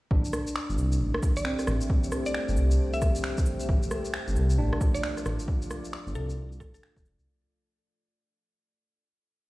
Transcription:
0.11 detuned saw bass A1, ambient pad A3, tine electric piano D4, kick
0.25 ambient pad G4 E5, shaker
0.33 cross-stick, cabasa
0.47 shaker
0.56 finger snap
0.70 detuned saw bass G1, ambient pad C5, shaker
0.78 detuned saw bass C2, cabasa
0.92 shaker
1.00 detuned saw bass A1
1.14 cross-stick
1.23 kick, cabasa
1.37 synth pluck D5, shaker
1.45 tine electric piano C4, finger snap
1.59 cross-stick, shaker
1.67 detuned saw bass A1, cross-stick, cabasa
1.81 shaker
1.90 kick
2.04 shaker
2.12 cross-stick, cabasa
2.26 synth pluck D5, shaker
2.34 synth pluck D5, finger snap
2.48 detuned saw bass G1, shaker
2.57 detuned saw bass C2, cabasa
2.71 shaker
2.93 synth pluck E5, shaker
3.02 kick, cross-stick, cabasa
3.15 shaker
3.24 finger snap
3.38 kick, shaker
3.46 cabasa
3.60 shaker
3.69 detuned saw bass A1, kick
3.83 ambient pad F4, shaker
3.91 cross-stick, cabasa
4.05 ambient pad D5, shaker
4.14 finger snap
4.28 detuned saw bass G1, shaker
4.36 detuned saw bass C2, ambient pad F5, cabasa
4.50 shaker
4.58 detuned saw bass A1, tine electric piano D4
4.73 cross-stick
4.81 kick, cabasa
4.94 synth pluck D5, shaker
5.03 finger snap
5.17 cross-stick, shaker
5.26 detuned saw bass A1, cross-stick, cabasa
5.40 shaker
5.48 kick
5.62 shaker
5.71 cross-stick, cabasa
5.85 shaker
5.93 finger snap
6.07 detuned saw bass G1, shaker
6.15 detuned saw bass C2, synth pluck A4, cabasa
6.30 shaker
6.52 shaker
6.60 detuned saw bass A1, synth pluck A4, kick, cross-stick, cabasa
6.74 synth pluck A4, shaker
6.83 finger snap
6.96 detuned saw bass E1, kick, shaker
7.06 cabasa
7.19 detuned saw bass C2, shaker

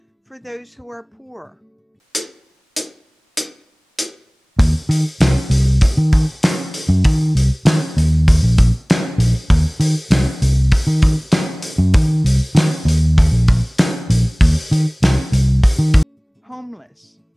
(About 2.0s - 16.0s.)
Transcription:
2.15 closed hi-hat
2.76 closed hi-hat
3.37 closed hi-hat
3.99 closed hi-hat
4.59 fingered electric bass D#2, kick, open hi-hat
4.89 fingered electric bass D#3, open hi-hat
5.20 fingered electric bass C2, snare, open hi-hat
5.50 fingered electric bass C2, open hi-hat
5.81 kick, open hi-hat
5.97 fingered electric bass D#3
6.13 kick, open hi-hat
6.43 snare, open hi-hat
6.74 open hi-hat
6.89 fingered electric bass F#2
7.04 fingered electric bass D#3, kick, open hi-hat
7.35 fingered electric bass C2, open hi-hat
7.65 fingered electric bass D#3, snare, open hi-hat
7.97 fingered electric bass D#2, open hi-hat
8.28 kick, open hi-hat
8.43 fingered electric bass A#1
8.58 kick, open hi-hat
8.90 snare, open hi-hat
9.18 fingered electric bass A#1, open hi-hat
9.50 fingered electric bass D#2, kick, open hi-hat
9.80 fingered electric bass D#3, open hi-hat
10.11 fingered electric bass C2, snare, open hi-hat
10.42 fingered electric bass C2, open hi-hat
10.72 kick, open hi-hat
10.87 fingered electric bass D#3
11.02 kick, open hi-hat
11.32 snare, open hi-hat
11.62 open hi-hat
11.78 fingered electric bass F#2
11.94 fingered electric bass D#3, kick, open hi-hat
12.24 fingered electric bass C2, open hi-hat
12.55 fingered electric bass D#3, snare, open hi-hat
12.85 fingered electric bass D#2, open hi-hat
13.18 kick, open hi-hat
13.31 fingered electric bass A#1
13.48 kick, open hi-hat
13.78 snare, open hi-hat
14.10 fingered electric bass A#1, open hi-hat
14.41 fingered electric bass D#2, kick, open hi-hat
14.71 fingered electric bass D#3, open hi-hat
15.02 fingered electric bass C2, snare, open hi-hat
15.32 fingered electric bass C2, open hi-hat
15.63 kick, open hi-hat
15.79 fingered electric bass D#3
15.94 kick, open hi-hat

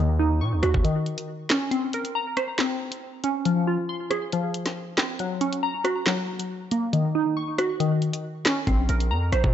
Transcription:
Already playing: 808-style bass D#2, synth pluck D#3
0.19 synth pluck D#4
0.41 808-style bass A#2, synth pluck C#6
0.53 808-style bass D#2
0.63 808-style bass D#2, synth pluck F#4, cross-stick, closed hi-hat
0.74 808-style bass D#2, kick
0.84 synth pluck D#3, closed hi-hat
1.06 closed hi-hat
1.18 closed hi-hat
1.50 synth pluck C#4, snare, clap, closed hi-hat
1.71 synth pluck C4, closed hi-hat
1.93 synth pluck A#4, closed hi-hat
2.05 closed hi-hat
2.15 synth pluck A#5
2.37 synth pluck C5, cross-stick, closed hi-hat
2.58 synth pluck C4, snare, clap
2.92 closed hi-hat
3.24 synth pluck C#4, closed hi-hat
3.45 synth pluck F3, closed hi-hat
3.67 synth pluck F4
3.89 synth pluck C6
4.10 synth pluck G#4, cross-stick, closed hi-hat
4.32 synth pluck F3, closed hi-hat
4.54 closed hi-hat
4.66 snare, closed hi-hat
4.97 synth pluck C4, snare, clap, closed hi-hat
5.19 synth pluck F#3, closed hi-hat
5.41 synth pluck C#4, closed hi-hat
5.53 closed hi-hat
5.63 synth pluck A#5
5.84 synth pluck F#4, cross-stick, closed hi-hat
6.06 synth pluck F#3, snare, clap
6.39 closed hi-hat
6.71 synth pluck A#3, closed hi-hat
6.93 synth pluck D#3, closed hi-hat
7.15 synth pluck D#4
7.37 synth pluck C#6
7.58 synth pluck F#4, cross-stick, closed hi-hat
7.80 synth pluck D#3, closed hi-hat
8.02 closed hi-hat
8.13 closed hi-hat
8.45 synth pluck C#4, snare, clap, closed hi-hat
8.67 808-style bass A#1, synth pluck C4, kick, closed hi-hat
8.89 808-style bass A#1, synth pluck A#4, closed hi-hat
9.00 closed hi-hat
9.11 808-style bass F2, synth pluck A#5
9.32 808-style bass A#1, synth pluck C5, cross-stick, closed hi-hat
9.44 808-style bass A#2, kick

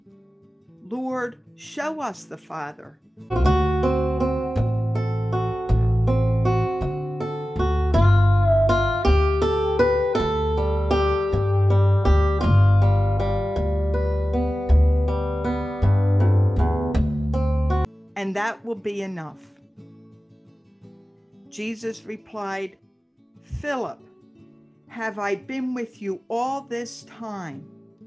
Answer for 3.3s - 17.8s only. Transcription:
Already playing: upright bass A1, steel-string acoustic guitar C4 G4
3.36 steel-string acoustic guitar F4
3.43 upright bass D2, steel-string acoustic guitar D2 F#4
3.83 steel-string acoustic guitar C4
4.20 steel-string acoustic guitar C4
4.56 upright bass A1, steel-string acoustic guitar D2
4.95 steel-string acoustic guitar A4
5.32 steel-string acoustic guitar F#4
5.69 upright bass A1, steel-string acoustic guitar D2
6.07 steel-string acoustic guitar C4
6.45 steel-string acoustic guitar F#4
6.81 steel-string acoustic guitar D2, upright bass D3
7.20 steel-string acoustic guitar A4
7.56 upright bass D2, steel-string acoustic guitar F#4
7.94 upright bass G1, steel-string acoustic guitar G2 F4
8.46 steel-string acoustic guitar E4
8.69 steel-string acoustic guitar F4
9.05 upright bass D2, steel-string acoustic guitar G4
9.09 steel-string acoustic guitar G2
9.42 steel-string acoustic guitar A4
9.79 steel-string acoustic guitar B4
10.15 steel-string acoustic guitar A4
10.19 upright bass D2, steel-string acoustic guitar G2
10.57 steel-string acoustic guitar G3
10.91 steel-string acoustic guitar G4
11.32 upright bass G2, steel-string acoustic guitar G2
11.70 steel-string acoustic guitar G3
12.05 upright bass D2, steel-string acoustic guitar G4
12.41 upright bass G1, steel-string acoustic guitar G2 F4
12.82 steel-string acoustic guitar G3
13.20 steel-string acoustic guitar G3
13.56 upright bass D2, steel-string acoustic guitar G2
13.94 steel-string acoustic guitar B4
14.33 steel-string acoustic guitar B3
14.69 upright bass D2, steel-string acoustic guitar G2
15.08 steel-string acoustic guitar G3
15.44 steel-string acoustic guitar B3
15.82 upright bass G2, steel-string acoustic guitar G2
16.20 steel-string acoustic guitar F2
16.56 upright bass D2, steel-string acoustic guitar E2
16.94 upright bass D2, steel-string acoustic guitar D2
17.33 steel-string acoustic guitar C4
17.70 steel-string acoustic guitar F#4

